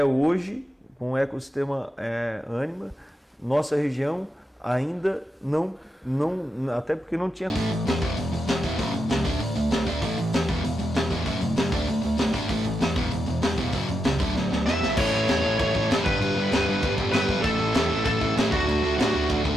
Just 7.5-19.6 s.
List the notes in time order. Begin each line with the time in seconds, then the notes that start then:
7.55 A1 A2 E3 A3, kick, open hi-hat
7.70 A1 A2 E3, open hi-hat
7.86 E2 A2 E3, snare, open hi-hat
8.01 E1 E2 B2 E3 G#3 B3, kick, open hi-hat
8.17 E1 E2 B2 E3 G#3, open hi-hat
8.32 E1 E2 B2 E3 G#3, open hi-hat
8.47 E1 E2 B2 E3 G#3, snare, open hi-hat
8.63 E1 E2 B2 E3 G#3 B3, kick, open hi-hat
8.78 F#1 F#2 C#3 F#3 A3 C#4, kick, open hi-hat
8.93 F#1 F#2 C#3 F#3 A3, open hi-hat
9.09 C#2 F#2 C#3 F#3 A3, snare, open hi-hat
9.25 D2 D3 A3 D4, kick, open hi-hat
9.40 A1 D3 A3, open hi-hat
9.55 D2 D3 A3, open hi-hat
9.71 B1 D3 A3, snare, open hi-hat
9.86 D2 D3 A3 D4, kick, open hi-hat
10.02 A1 A2 E3 A3, kick, open hi-hat
10.17 A1 A2 E3, open hi-hat
10.33 E2 A2 E3, snare, open hi-hat
10.48 E1 E2 B2 E3 G#3 B3, kick, open hi-hat
10.63 E1 E2 B2 E3 G#3, open hi-hat
10.78 E1 E2 B2 E3 G#3, open hi-hat
10.94 E1 E2 B2 E3 G#3, snare, open hi-hat
11.10 E1 E2 B2 E3 G#3 B3, kick, open hi-hat
11.24 F#1 F#2 C#3 F#3 A3 C#4, kick, open hi-hat
11.41 F#1 F#2 C#3 F#3 A3, open hi-hat
11.56 F#1 F#2 C#3 F#3 A3, snare, open hi-hat
11.72 D2 D3 A3 D4, kick, open hi-hat
11.86 A1 D3 A3, open hi-hat
12.02 D2 D3 A3, open hi-hat
12.17 B1 D3 A3, snare, open hi-hat
12.32 G#1 D3 A3 D4, kick, open hi-hat
12.49 A1 A2 E3 A3, kick, open hi-hat
12.63 A1 A2 E3, open hi-hat
12.79 E2 A2 E3, snare, open hi-hat
12.96 E1 E2 B2 E3 G#3 B3, kick, open hi-hat
13.11 E1 E2 B2 E3 G#3, open hi-hat
13.26 E1 E2 B2 E3 G#3, open hi-hat
13.42 E1 E2 B2 E3 G#3, snare, open hi-hat
13.57 E1 E2 B2 E3 G#3 B3, kick, open hi-hat
13.73 F#1 F#2 C#3 F#3, kick, open hi-hat
13.88 F#1 F#2 C#3, open hi-hat
14.04 C#2 F#2 C#3, snare, open hi-hat
14.19 D2 D3 F#3 A3 D4, kick, open hi-hat
14.34 A1 D3 F#3 A3, snare
14.50 D2 D3 F#3 A3, snare
14.66 E1 E2 B2 E3 G#3 B3 E5, snare
14.80 B1 E2 B2 E3 G#3 B3, snare
14.96 A1 A2 E3 A3 C#4 E4 A4 C#5, kick, crash
15.12 A1 A2 E3 A3 C#4 E4 A4
15.26 E2 A2 E3 A3 C#4 E4 A4, snare, crash
15.43 A1 A2 E3 A3 C#4 E4 A4
15.57 A1 A2 E3 A3 C#4 E4 A4 C#5, kick, crash
15.73 A2 E3 A3 C#4 E4 A4, kick
15.88 F#1 A2 E3 A3 C#4 E4 A4, snare, crash
16.03 G1 G2 D3 G3 B3 D4 G4 B4, kick
16.19 G1 G2 D3 G3 B3 D4 G4, crash
16.35 G1 G2 D3 G3 B3 D4 G4
16.51 D2 G2 D3 G3 B3 D4 G4, snare, crash
16.67 G1 G2 D3 G3 B3 D4 G4
16.81 G1 G2 D3 G3 B3 D4 G4, kick, crash
16.97 G2 D3 G3 B3 D4 G4, kick
17.12 G1 G2 D3 G3 B3 D4 G4 B4, snare, crash
17.27 G1 G2 D3 G3 B3 D4 G4, kick
17.42 A1 A2 E3 A3 C#4 E4 A4, kick, crash
17.58 A1 A2 E3 A3 C#4 E4
17.72 E2 A2 E3 A3 C#4 E4, snare, crash
17.88 A1 A2 E3 A3 C#4 E4
18.03 A1 A2 E3 A3 C#4 E4 A4, kick, crash
18.20 A2 E3 A3 C#4 E4, kick
18.35 A1 A2 E3 A3 C#4 E4, snare, crash
18.50 D2 D3 A3 D4 F#4, kick
18.66 D2 D3 A3 D4 F#4, crash
18.81 D2 D3 A3 D4 F#4
18.97 A2 D3 A3 D4 F#4, snare, crash
19.13 D2 D3 A3 D4 F#4
19.28 D2 D3 A3 D4 F#4, kick, crash
19.44 D3 A3 D4 F#4, kick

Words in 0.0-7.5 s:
hoje com o ecossistema é, Anima. Nossa região ainda não não até porque não tinha